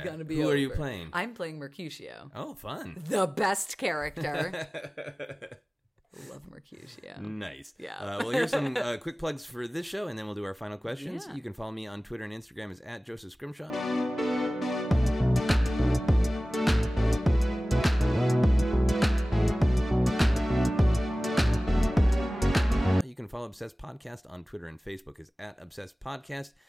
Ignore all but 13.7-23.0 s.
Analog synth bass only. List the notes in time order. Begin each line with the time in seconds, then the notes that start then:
14.91 B1
15.20 B1
15.50 A1
15.79 B1
16.08 A1
16.67 A1
16.97 A1
17.26 B1
17.71 B1
18.01 B1
18.14 B2
18.44 B1
18.73 B1
19.32 A1
19.62 B1
19.91 B1
20.20 A1
20.50 B1
20.79 A1
21.38 A1
21.68 E1
21.97 F#1
22.42 F#1
22.71 F#1
22.85 F#2